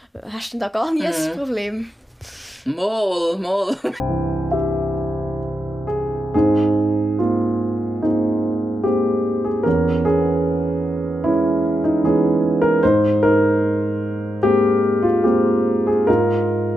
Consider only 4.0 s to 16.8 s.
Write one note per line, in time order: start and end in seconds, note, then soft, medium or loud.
4.00 6.30 C2 medium
4.00 4.91 G2 soft
4.00 5.39 C3 soft
4.00 6.36 C5 medium
4.00 6.36 G5 medium
4.00 6.35 G#5 medium
4.09 5.86 E3 soft
4.51 5.86 G4 soft
4.51 5.86 E5 medium
5.87 6.33 G#4 medium
6.34 9.62 G#2 medium
6.34 7.20 C4 soft
6.34 8.00 D#4 soft
6.34 7.15 G#4 medium
7.19 8.02 A#3 soft
7.19 8.02 C4 soft
7.19 8.05 F4 medium
8.02 8.82 G#3 soft
8.02 8.83 A#3 soft
8.02 8.83 C4 soft
8.02 8.87 D#4 medium
8.83 9.63 G#3 soft
8.83 9.63 A#3 soft
8.83 9.62 C4 soft
8.83 9.46 G4 medium
9.45 9.64 G#4 medium
9.63 12.79 E2 medium
9.63 10.06 C#4 medium
9.63 10.02 A#4 medium
10.05 11.61 B3 medium
10.05 11.24 C#4 medium
10.05 11.28 G#4 medium
11.24 12.01 E3 soft
11.24 12.01 G#3 soft
11.24 12.03 C#4 medium
11.24 11.79 E4 medium
11.84 12.04 D#4 medium
12.04 12.80 E3 soft
12.04 12.80 G#3 soft
12.04 12.79 B3 medium
12.04 12.81 C#4 medium
12.04 12.59 G#4 medium
12.62 12.83 A#4 medium
12.83 16.05 G#2 medium
12.83 13.22 D#4 medium
12.83 13.20 C5 medium
13.23 14.80 D#4 medium
13.23 14.38 A#4 medium
14.43 15.22 G#3 soft
14.43 15.22 A#3 soft
14.43 15.22 C4 soft
14.43 15.06 G4 medium
15.03 15.24 F4 medium
15.24 16.06 G#3 soft
15.24 16.06 A#3 soft
15.24 16.04 C4 medium
15.24 15.88 G4 medium
15.87 16.09 G#4 medium
16.07 16.76 G#2 medium
16.07 16.76 D#4 medium
16.07 16.76 F4 medium
16.07 16.76 A#4 medium